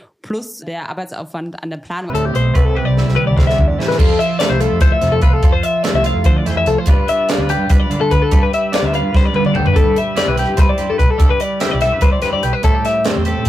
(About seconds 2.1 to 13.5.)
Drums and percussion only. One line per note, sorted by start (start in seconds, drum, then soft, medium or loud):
2.15 closed hi-hat medium
2.35 closed hi-hat medium
2.55 kick loud
2.55 closed hi-hat medium
2.76 high tom medium
2.97 snare medium
3.08 snare medium
3.17 mid tom medium
3.38 kick loud
3.38 snare medium
3.49 snare medium
3.58 kick medium
3.80 snare medium
3.91 snare medium
3.99 kick loud
3.99 crash loud
4.20 closed hi-hat medium
4.40 snare loud
4.40 closed hi-hat loud
4.61 closed hi-hat medium
4.81 kick loud
4.81 closed hi-hat loud
5.01 snare soft
5.01 closed hi-hat medium
5.21 kick medium
5.21 closed hi-hat medium
5.43 kick loud
5.43 closed hi-hat medium
5.63 closed hi-hat medium
5.84 snare loud
5.84 closed hi-hat medium
6.04 closed hi-hat medium
6.24 kick loud
6.24 closed hi-hat medium
6.46 snare soft
6.46 closed hi-hat medium
6.66 closed hi-hat medium
6.86 kick loud
6.86 closed hi-hat loud
7.08 closed hi-hat medium
7.29 snare loud
7.29 closed hi-hat loud
7.49 closed hi-hat medium
7.69 kick loud
7.69 closed hi-hat loud
7.91 closed hi-hat medium
8.11 kick medium
8.11 closed hi-hat medium
8.31 kick loud
8.31 closed hi-hat loud
8.53 closed hi-hat medium
8.73 snare loud
8.73 closed hi-hat medium
8.94 closed hi-hat medium
9.15 kick loud
9.15 snare medium
9.34 high tom medium
9.45 mid tom medium
9.55 mid tom loud
9.66 floor tom medium
9.76 kick loud
9.76 closed hi-hat medium
9.96 closed hi-hat medium
10.17 snare loud
10.17 closed hi-hat medium
10.37 closed hi-hat medium
10.57 kick loud
10.57 snare soft
10.57 closed hi-hat loud
10.78 closed hi-hat medium
10.99 kick medium
10.99 closed hi-hat medium
11.20 kick loud
11.20 closed hi-hat loud
11.40 closed hi-hat medium
11.60 snare loud
11.60 closed hi-hat loud
11.81 snare soft
11.81 closed hi-hat medium
12.01 kick loud
12.01 closed hi-hat medium
12.22 snare soft
12.22 closed hi-hat medium
12.43 closed hi-hat medium
12.63 kick loud
12.63 closed hi-hat medium
12.85 snare soft
12.85 closed hi-hat medium
13.05 snare loud
13.05 closed hi-hat medium
13.25 closed hi-hat medium
13.45 closed hi-hat medium